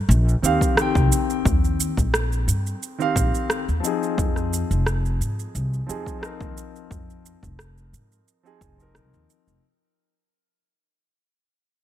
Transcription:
0.09 A#1, shaker
0.29 shaker
0.42 D#2 D#3 C4 G4 F5, shaker
0.61 kick, shaker
0.75 D#3 C4, cross-stick, shaker
0.79 G4 G5
0.95 C2, kick, shaker
1.12 shaker
1.30 shaker
1.45 D#2, kick, shaker
1.65 shaker
1.80 shaker
1.97 A#1, kick, shaker
2.14 cross-stick, shaker
2.32 shaker
2.48 G2, shaker
2.67 shaker
2.83 shaker
2.98 D#3 C4 G4 F5, shaker
3.16 A#1, kick, shaker
3.35 shaker
3.50 cross-stick, shaker
3.68 D#2, shaker
3.80 F3 C4
3.84 D#4 G#4, shaker
4.03 shaker
4.18 F2, kick, shaker
4.36 cross-stick, shaker
4.53 shaker
4.71 F1, shaker
4.87 cross-stick, shaker
5.06 shaker
5.21 G#2, shaker
5.39 shaker
5.55 C2, shaker
5.74 shaker
5.87 F2 F3 C4 D#4 G#4, shaker
6.06 kick, shaker
6.19 F3 C4, cross-stick
6.23 D#4 A#4, shaker
6.41 D#2, kick, shaker
6.57 shaker
6.76 shaker
6.91 F2, kick, shaker
7.10 shaker
7.26 shaker
7.43 F1, kick, shaker
7.59 cross-stick, shaker
7.78 shaker
7.93 G#2, shaker
8.12 shaker
8.28 shaker
8.43 F3 C4 D#4 G#4, shaker
8.61 F1, kick, shaker
8.76 F3 C4, shaker
8.80 D#4 A#4
8.95 C2, cross-stick, shaker
9.14 D#2, shaker
9.30 shaker
9.47 F1, shaker

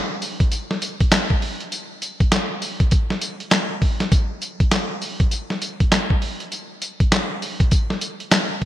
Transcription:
0.22 open hi-hat, tambourine
0.40 kick, closed hi-hat
0.52 closed hi-hat, tambourine
0.71 snare
0.82 closed hi-hat, tambourine
1.00 kick, closed hi-hat
1.12 snare, clap, closed hi-hat, tambourine
1.30 kick
1.42 open hi-hat
1.60 closed hi-hat
1.72 closed hi-hat, tambourine
2.02 closed hi-hat, tambourine
2.20 kick, closed hi-hat
2.32 snare, clap, closed hi-hat, tambourine
2.62 open hi-hat, tambourine
2.80 kick, closed hi-hat
2.91 kick, closed hi-hat, tambourine
3.10 snare
3.21 closed hi-hat, tambourine
3.40 closed hi-hat
3.51 snare, clap, closed hi-hat, tambourine
3.82 kick, open hi-hat
4.00 snare, closed hi-hat
4.12 kick, closed hi-hat, tambourine
4.42 closed hi-hat, tambourine
4.60 kick, closed hi-hat
4.71 snare, clap, closed hi-hat, tambourine
5.02 open hi-hat, tambourine
5.20 kick, closed hi-hat
5.31 closed hi-hat, tambourine
5.50 snare
5.62 closed hi-hat, tambourine
5.80 kick, closed hi-hat
5.92 snare, clap, closed hi-hat, tambourine
6.10 kick
6.22 open hi-hat
6.40 closed hi-hat
6.52 closed hi-hat, tambourine
6.82 closed hi-hat, tambourine
7.00 kick, closed hi-hat
7.12 snare, clap, closed hi-hat, tambourine
7.42 open hi-hat, tambourine
7.60 kick, closed hi-hat
7.71 kick, closed hi-hat, tambourine
7.90 snare
8.01 closed hi-hat, tambourine
8.20 closed hi-hat
8.32 snare, clap, closed hi-hat, tambourine
8.62 kick, open hi-hat

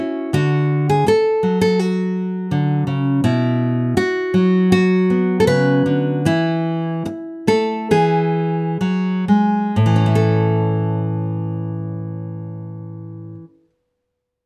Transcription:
Already playing: C#4 E4 F#4
0.33 D3 F#4
0.89 G#4
1.06 A4, muted nylon-string guitar stroke
1.43 F#3
1.61 A4
1.79 F#4
2.51 D3
2.87 C#3
3.24 B2 E4
3.97 F#4, muted nylon-string guitar stroke
4.34 F#3
4.72 F#4
5.10 B3
5.40 A4
5.47 C#3 B4
5.86 D3
6.25 E3 E4
7.05 muted nylon-string guitar stroke
7.47 A3 A4
7.91 E3 G#4
8.81 F#3
9.28 G#3
9.76 A2
9.86 E3
9.96 C#4
10.06 E4
10.15 A4

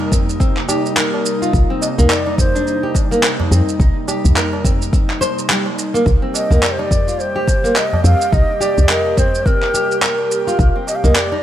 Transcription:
Already playing: C3 G3 A#3 D#4 A#4
0.00 tabla na, tabla tin
0.12 C4, kick, tabla ge, shaker
0.29 tabla tin, shaker
0.40 C4, kick, shaker
0.57 clap
0.69 G4, tabla na, shaker
0.86 shaker
0.97 A#4, clap, shaker
1.14 tabla na
1.26 shaker
1.42 F4, shaker
1.53 C2, kick, shaker
1.70 C4
1.81 D#5, tabla na, shaker
1.98 C2 A#3, tabla ge, shaker
2.10 D5, clap, shaker
2.26 D#4, tabla na, tabla tin
2.38 C5, kick, tabla ge, shaker
2.54 D4, tabla tin, shaker
2.67 shaker
2.83 G4
2.95 kick, tabla na, tabla tin, shaker
3.11 A#3, shaker
3.23 clap, shaker
3.40 tabla na, tabla ge
3.51 F2 C4, shaker
3.68 tabla tin, shaker
3.80 C2 D#4, kick, shaker
4.08 G4, tabla na, tabla tin, shaker
4.24 C2, tabla ge, shaker
4.36 A#4, clap, shaker
4.52 tabla na, tabla tin
4.64 C4, kick, tabla ge, shaker
4.81 tabla na, tabla tin, shaker
4.93 C4, kick, shaker
5.10 clap
5.21 C5, tabla na, shaker
5.39 shaker
5.49 G3, clap, shaker
5.66 tabla na
5.79 shaker
5.94 A#3, shaker
6.06 C2 G4, kick, shaker
6.22 C4
6.34 D#5, tabla na, shaker
6.50 C2 A#3, tabla ge, shaker
6.63 D5, clap, shaker
6.71 C5
6.79 D#4 D5, tabla na, tabla tin
6.91 kick, tabla ge, shaker
7.07 F4, tabla tin, shaker
7.20 C5, shaker
7.36 G4
7.48 kick, tabla na, tabla tin, shaker
7.64 A#3, shaker
7.76 D#5, clap, shaker
7.93 tabla na, tabla ge
8.04 F2 C4 F5, shaker
8.21 shaker
8.32 C2 D#4 D#5, kick, shaker
8.61 G4 D5, tabla na, shaker
8.78 C2, tabla ge, shaker
8.89 A#4 D#5, clap, shaker
9.06 tabla na, tabla tin
9.17 C4 C5, kick, tabla ge, shaker
9.34 tabla tin, shaker
9.46 C4 A#4, kick, shaker
9.62 clap
9.74 G4, tabla na, shaker
9.92 shaker
10.02 A#4, clap, shaker
10.19 tabla na
10.31 shaker
10.47 F4, shaker
10.59 C2, kick, shaker
10.76 C4
10.87 D#5, tabla na, shaker
10.96 F5
11.04 C2 A#3 D#5, tabla ge, shaker
11.15 D5, clap, shaker
11.32 D#4, tabla na, tabla tin

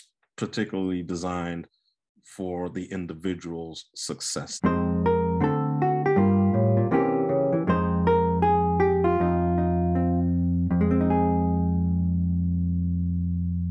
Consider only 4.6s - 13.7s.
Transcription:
4.64 F2 G#3 C4 D#4 C5
5.06 A#4
5.41 D3 A3 C4 A4
5.82 F#4
6.06 G4
6.16 G2 G3 A#3 F4
6.54 A2
6.77 A#2
6.91 C3 E3 A#3 C#4 G4
7.29 C#3
7.53 E3
7.67 F2 G#3 C4 D#4 C5
8.07 A#4
8.42 G#4
8.80 G4
9.04 F4
9.20 F2 D#4
9.58 D#4
9.95 C4
10.71 F2
10.81 G#3
10.91 C4
11.01 D#4
11.10 G#4

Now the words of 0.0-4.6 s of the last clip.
particularly designed for the individual's success,